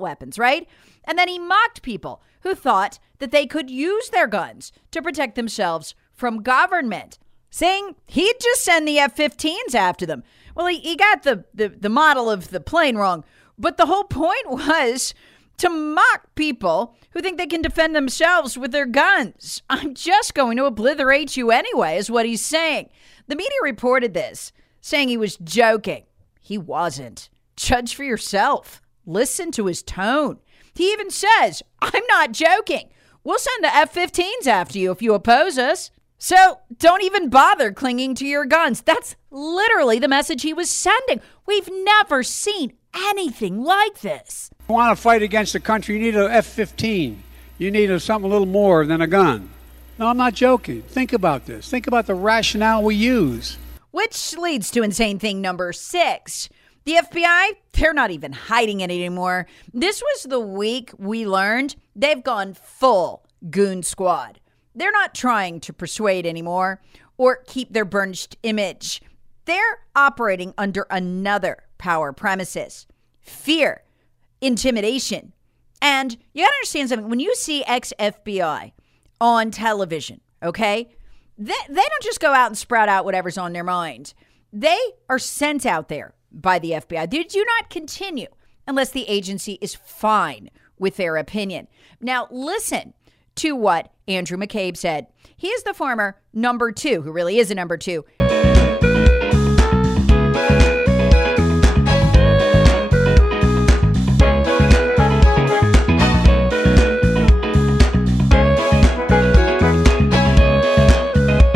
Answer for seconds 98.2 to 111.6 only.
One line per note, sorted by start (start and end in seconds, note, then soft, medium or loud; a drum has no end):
98.20 98.77 C#5 loud
98.29 98.43 A3 medium
98.29 98.43 D#4 medium
98.29 98.43 F#4 medium
98.29 98.43 B4 medium
98.29 open hi-hat medium
98.44 98.64 B1 loud
98.44 98.55 A3 soft
98.44 98.55 D#4 medium
98.44 98.55 F#4 medium
98.44 98.55 C#5 medium
98.55 98.72 A3 medium
98.55 98.70 D#4 medium
98.55 98.69 F#4 medium
98.55 98.68 B4 medium
98.55 kick loud
98.55 snare loud
98.55 clap loud
98.55 closed hi-hat medium
98.70 muted clean electric guitar stroke medium
98.81 99.02 A1 medium
98.81 99.36 B4 loud
98.81 muted clean electric guitar stroke soft
98.81 open hi-hat medium
98.95 99.06 A3 soft
98.95 99.07 D#4 medium
98.95 99.06 F#4 medium
98.95 99.06 B4 medium
99.06 kick loud
99.06 closed hi-hat medium
99.21 99.32 A3 medium
99.21 99.32 D#4 medium
99.21 99.33 F#4 medium
99.21 99.33 B4 medium
99.31 99.53 C#2 medium
99.31 99.59 G#4 medium
99.31 muted clean electric guitar stroke soft
99.31 open hi-hat medium
99.46 muted clean electric guitar stroke soft
99.57 99.95 A4 loud
99.57 muted clean electric guitar stroke soft
99.57 kick loud
99.57 snare loud
99.57 clap loud
99.57 closed hi-hat medium
99.71 99.81 B1 loud
99.71 muted clean electric guitar stroke soft
99.84 99.95 B1 loud
99.84 open hi-hat medium
99.96 100.07 C2 loud
99.96 muted clean electric guitar stroke soft
100.09 100.30 C#2 loud
100.09 100.26 B3 loud
100.09 100.26 E4 loud
100.09 100.26 G#4 medium
100.09 100.38 G#4 loud
100.09 100.26 B4 medium
100.09 kick loud
100.09 closed hi-hat medium
100.34 100.48 B3 medium
100.34 100.46 E4 medium
100.34 100.47 E4 medium
100.34 100.47 G#4 medium
100.34 100.47 B4 medium
100.34 100.88 B4 loud
100.34 100.46 C#5 medium
100.34 100.46 G#5 loud
100.34 open hi-hat medium
100.48 100.59 C#2 loud
100.48 100.58 B3 medium
100.48 100.58 E4 medium
100.48 100.59 G#4 medium
100.48 100.60 C#5 medium
100.59 100.76 B3 medium
100.59 100.73 E4 medium
100.59 100.73 G#4 medium
100.59 100.72 B4 loud
100.59 kick loud
100.59 snare loud
100.59 clap loud
100.59 closed hi-hat medium
100.73 muted clean electric guitar stroke medium
100.85 101.07 B1 medium
100.85 101.15 C#5 loud
100.85 muted clean electric guitar stroke soft
100.85 open hi-hat medium
100.99 101.10 B3 medium
100.99 101.10 E4 soft
100.99 101.11 G#4 medium
100.99 101.11 B4 medium
101.11 101.23 E4 medium
101.11 101.40 B4 loud
101.11 101.23 C#5 medium
101.11 101.23 G#5 loud
101.11 muted clean electric guitar stroke soft
101.11 kick loud
101.11 closed hi-hat medium
101.25 101.35 B3 medium
101.25 101.36 E4 medium
101.25 101.36 G#4 medium
101.25 101.36 B4 medium
101.36 101.58 E2 loud
101.36 101.89 G#4 medium
101.36 muted clean electric guitar stroke soft
101.36 open hi-hat medium
101.50 muted clean electric guitar stroke soft
101.62 muted clean electric guitar stroke soft
101.62 kick loud
101.62 snare loud
101.62 clap loud
101.62 closed hi-hat medium
101.76 101.86 C#2 medium
101.76 muted clean electric guitar stroke medium
101.89 102.00 F#1 loud
101.89 102.11 E4 medium
101.89 102.11 C#5 medium
101.89 102.11 G#5 loud
101.89 snare soft
101.89 open hi-hat medium
102.02 102.12 G1 loud
102.02 muted clean electric guitar stroke medium
102.14 102.35 G#1 loud
102.14 102.31 G#3 medium
102.14 102.31 D#4 medium
102.14 102.31 F#4 loud
102.14 102.31 B4 medium
102.14 102.88 C#5 loud
102.14 kick loud
102.14 closed hi-hat medium
102.39 102.53 G#3 medium
102.39 102.53 D#4 medium
102.39 102.52 F#4 medium
102.39 102.53 B4 medium
102.39 open hi-hat medium
102.53 102.63 G#1 loud
102.53 102.63 G#3 medium
102.53 102.64 D#4 medium
102.53 102.64 F#4 medium
102.53 102.65 C#5 medium
102.65 102.86 G#3 medium
102.65 102.79 D#4 medium
102.65 102.79 F#4 medium
102.65 102.78 B4 loud
102.65 kick loud
102.65 snare loud
102.65 clap loud
102.65 closed hi-hat medium
102.80 muted clean electric guitar stroke soft
102.91 103.12 F#1 medium
102.91 103.21 B4 loud
102.91 muted clean electric guitar stroke soft
102.91 open hi-hat medium
103.06 103.17 G#3 medium
103.06 103.17 D#4 medium
103.06 103.18 F#4 medium
103.06 103.17 B4 medium
103.17 103.95 G#4 medium
103.17 muted clean electric guitar stroke soft
103.17 kick loud
103.17 closed hi-hat medium
103.31 103.42 G#3 medium
103.31 103.42 D#4 medium
103.31 103.42 F#4 medium
103.31 103.43 B4 medium
103.41 103.63 B1 medium
103.41 muted clean electric guitar stroke soft
103.41 open hi-hat medium
103.57 muted clean electric guitar stroke soft
103.67 muted clean electric guitar stroke soft
103.67 kick loud
103.67 snare loud
103.67 clap medium
103.67 closed hi-hat medium
103.82 103.92 G#1 medium
103.82 muted clean electric guitar stroke soft
103.94 104.06 B1 medium
103.94 snare soft
103.94 open hi-hat medium
104.08 104.18 C2 medium
104.08 muted clean electric guitar stroke medium
104.19 104.40 C#2 loud
104.19 104.28 E3 loud
104.19 104.28 G#3 loud
104.19 104.37 B3 medium
104.19 104.28 C#4 loud
104.19 104.37 E4 medium
104.19 104.28 G#4 loud
104.19 104.37 G#4 medium
104.19 104.37 B4 medium
104.19 104.48 C#5 loud
104.19 kick loud
104.19 closed hi-hat medium
104.44 104.54 G#3 medium
104.44 104.59 B3 medium
104.44 104.54 C#4 medium
104.44 104.57 E4 medium
104.44 104.54 E4 medium
104.44 104.60 E4 medium
104.44 104.59 G#4 medium
104.44 104.72 B4 loud
104.44 104.59 B4 medium
104.44 104.57 C#5 medium
104.44 104.54 C#5 medium
104.44 104.57 G#5 medium
104.44 open hi-hat medium
104.59 104.69 C#2 loud
104.59 104.70 B3 medium
104.59 104.71 E4 medium
104.59 104.71 G#4 medium
104.59 104.71 C#5 medium
104.70 104.88 B3 medium
104.70 104.85 E4 loud
104.70 104.85 G#4 medium
104.70 105.00 B4 loud
104.70 104.84 B4 loud
104.70 kick loud
104.70 snare loud
104.70 clap loud
104.70 closed hi-hat medium
104.86 104.95 G#3 medium
104.86 104.95 B3 medium
104.86 104.95 E4 medium
104.86 104.95 B4 medium
104.86 muted clean electric guitar stroke medium
104.96 105.18 C#2 medium
104.96 105.05 E3 loud
104.96 105.05 G#3 medium
104.96 105.05 C#4 medium
104.96 105.05 G#4 loud
104.96 105.24 A4 loud
104.96 muted clean electric guitar stroke soft
104.96 open hi-hat medium
105.10 105.21 B3 soft
105.10 105.22 E4 medium
105.10 105.22 G#4 medium
105.10 105.22 B4 medium
105.22 105.34 E4 medium
105.22 105.97 G#4 loud
105.22 105.34 C#5 medium
105.22 105.34 G#5 medium
105.22 muted clean electric guitar stroke soft
105.22 kick loud
105.22 closed hi-hat medium
105.36 105.47 C#3 loud
105.36 105.48 B3 medium
105.36 105.48 E4 medium
105.36 105.48 G#4 medium
105.36 105.48 B4 medium
105.47 105.57 E3 medium
105.47 105.57 G#3 medium
105.47 105.57 C#4 medium
105.47 105.57 G#4 loud
105.47 muted clean electric guitar stroke soft
105.47 open hi-hat medium
105.62 105.72 G#2 loud
105.62 muted clean electric guitar stroke soft
105.73 muted clean electric guitar stroke soft
105.73 kick loud
105.73 snare loud
105.73 clap loud
105.73 closed hi-hat medium
105.88 105.98 E2 loud
105.88 105.99 B3 medium
105.88 105.99 E4 medium
105.88 106.00 G#4 medium
105.88 106.00 B4 medium
105.99 106.11 B1 loud
105.99 106.13 A3 medium
105.99 106.13 D#4 medium
105.99 106.22 F#4 loud
105.99 106.13 F#4 medium
105.99 106.13 B4 medium
105.99 106.22 D#5 loud
105.99 106.22 A5 loud
105.99 open hi-hat medium
106.14 106.26 A#1 medium
106.14 muted clean electric guitar stroke soft
106.24 106.46 B1 loud
106.24 106.41 A3 medium
106.24 106.42 D#4 medium
106.24 106.42 F#4 medium
106.24 106.42 B4 loud
106.24 106.51 C#5 loud
106.24 kick loud
106.24 closed hi-hat medium
106.50 106.64 A3 medium
106.50 106.65 D#4 medium
106.50 106.64 F#4 medium
106.50 106.75 B4 loud
106.50 106.65 B4 medium
106.50 open hi-hat medium
106.65 106.75 B1 loud
106.65 106.75 A3 medium
106.65 106.76 D#4 medium
106.65 106.77 F#4 medium
106.65 106.77 C#5 medium
106.76 106.93 A3 medium
106.76 106.90 D#4 medium
106.76 106.90 F#4 medium
106.76 107.25 B4 loud
106.76 106.89 B4 medium
106.76 kick loud
106.76 snare loud
106.76 clap loud
106.76 closed hi-hat medium
106.90 muted clean electric guitar stroke soft
107.02 107.24 A1 medium
107.02 muted clean electric guitar stroke medium
107.02 open hi-hat medium
107.16 107.27 A3 medium
107.16 107.28 D#4 medium
107.16 107.28 F#4 medium
107.16 107.28 B4 medium
107.24 107.30 A4 medium
107.28 108.06 G#4 medium
107.28 muted clean electric guitar stroke medium
107.28 kick loud
107.28 closed hi-hat medium
107.43 107.53 A3 medium
107.43 107.54 D#4 medium
107.43 107.54 F#4 medium
107.43 107.54 B4 medium
107.53 107.75 C#2 medium
107.53 open hi-hat medium
107.68 muted clean electric guitar stroke soft
107.79 muted clean electric guitar stroke soft
107.79 kick loud
107.79 snare loud
107.79 clap loud
107.79 closed hi-hat medium
107.93 108.04 B1 medium
107.93 muted clean electric guitar stroke medium
108.06 108.17 B1 loud
108.06 snare soft
108.06 open hi-hat medium
108.20 108.30 C2 loud
108.20 muted clean electric guitar stroke soft
108.31 108.52 C#2 loud
108.31 108.40 E3 loud
108.31 108.40 G#3 loud
108.31 108.48 B3 medium
108.31 108.40 C#4 loud
108.31 108.48 E4 medium
108.31 108.40 G#4 loud
108.31 108.48 G#4 medium
108.31 108.49 C#5 loud
108.31 108.80 C#5 loud
108.31 kick loud
108.31 closed hi-hat medium
108.57 108.65 G#3 medium
108.57 108.70 B3 medium
108.57 108.65 C#4 medium
108.57 108.69 E4 medium
108.57 108.66 E4 medium
108.57 108.70 E4 medium
108.57 108.70 G#4 medium
108.57 108.65 C#5 loud
108.57 108.69 C#5 medium
108.57 108.70 C#5 medium
108.57 108.69 G#5 medium
108.57 open hi-hat medium
108.71 108.81 C#2 loud
108.71 108.81 B3 medium
108.71 108.82 E4 medium
108.71 108.82 G#4 medium
108.71 108.83 D#5 medium
108.82 108.99 B3 medium
108.82 108.96 E4 medium
108.82 108.96 G#4 medium
108.82 108.95 C#5 loud
108.82 kick loud
108.82 snare loud
108.82 clap loud
108.82 closed hi-hat medium
108.97 109.06 G#3 medium
108.97 109.06 B3 medium
108.97 109.06 E4 medium
108.97 109.06 B4 medium
108.97 muted clean electric guitar stroke medium
109.09 109.30 B1 medium
109.09 109.17 E3 loud
109.09 109.17 G#3 loud
109.09 109.17 C#4 medium
109.09 109.17 G#4 loud
109.09 109.39 B4 loud
109.09 muted clean electric guitar stroke soft
109.09 open hi-hat medium
109.22 109.33 B3 soft
109.22 109.33 E4 medium
109.22 109.34 G#4 medium
109.22 109.34 C#5 medium
109.34 109.46 E4 medium
109.34 109.64 F#4 loud
109.34 109.46 C#5 loud
109.34 109.46 G#5 medium
109.34 muted clean electric guitar stroke medium
109.34 kick loud
109.34 closed hi-hat medium
109.48 109.59 B3 medium
109.48 109.59 E4 medium
109.48 109.60 G#4 loud
109.48 109.60 C#5 medium
109.59 109.81 E2 medium
109.59 109.69 G#3 medium
109.59 109.69 B3 medium
109.59 109.69 E4 medium
109.59 110.13 G#4 medium
109.59 109.69 B4 loud
109.59 muted clean electric guitar stroke soft
109.59 open hi-hat medium
109.74 muted clean electric guitar stroke medium
109.85 110.03 B3 medium
109.85 110.00 E4 medium
109.85 109.99 G#4 medium
109.85 109.99 C#5 loud
109.85 kick loud
109.85 snare loud
109.85 clap loud
109.85 closed hi-hat medium
110.00 110.09 C#2 loud
110.00 muted clean electric guitar stroke soft
110.11 110.23 B1 loud
110.11 110.34 E4 loud
110.11 110.34 C#5 medium
110.11 110.34 G#5 loud
110.11 muted clean electric guitar stroke medium
110.11 snare soft
110.11 open hi-hat medium
110.25 110.35 C2 medium
110.25 110.36 B3 medium
110.25 110.37 E4 medium
110.25 110.37 G#4 medium
110.25 110.37 C#5 medium
110.37 110.58 C#2 loud
110.37 110.54 B3 medium
110.37 110.54 E4 medium
110.37 110.54 G#4 medium
110.37 111.15 C#5 loud
110.37 110.54 D#5 medium
110.37 kick loud
110.37 closed hi-hat medium
110.62 110.76 B3 medium
110.62 110.76 E4 medium
110.62 110.76 G#4 medium
110.62 110.77 D#5 medium
110.62 open hi-hat medium
110.77 110.87 C#2 loud
110.77 110.87 B3 medium
110.77 110.88 E4 medium
110.77 110.88 G#4 medium
110.77 110.89 E5 medium
110.88 111.05 B3 medium
110.88 111.02 E4 medium
110.88 111.02 G#4 medium
110.88 111.01 D#5 medium
110.88 kick loud
110.88 snare loud
110.88 clap loud
110.88 closed hi-hat medium
111.03 muted clean electric guitar stroke soft
111.14 111.36 C#2 loud
111.14 111.41 B4 loud
111.14 muted clean electric guitar stroke soft
111.14 open hi-hat medium
111.28 111.39 B3 soft
111.28 111.40 E4 soft
111.28 111.40 G#4 medium
111.28 111.40 D#5 medium
111.40 111.56 C#5 medium
111.40 muted clean electric guitar stroke soft
111.40 kick loud
111.40 closed hi-hat medium